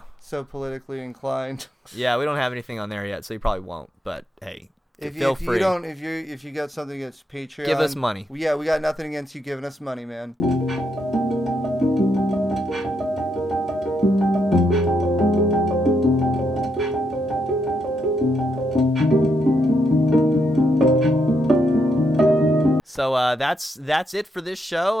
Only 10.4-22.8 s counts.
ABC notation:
X:1
M:3/4
L:1/16
Q:1/4=88
K:Cm
V:1 name="Felt piano"
g B g e g B g e B G, g e | g B g e g B g e B G, g e | g A g c g A g c A C, g c | g A g c g A g c A C, g c |
z2 [B,G]6 [EB]4 | [Ec]4 [Fd]4 [Ge]4 |]
V:2 name="Felt piano"
C,4 B,4 [CE]4- | [CE]12 | F,,4 A,4 C4- | C12 |
(3C,2 E,2 B,2 (3C2 B,2 E,2 (3B,2 E,2 C2 | (3C,2 E,2 B,2 (3C2 B,2 E,2 (3B,2 E,2 C2 |]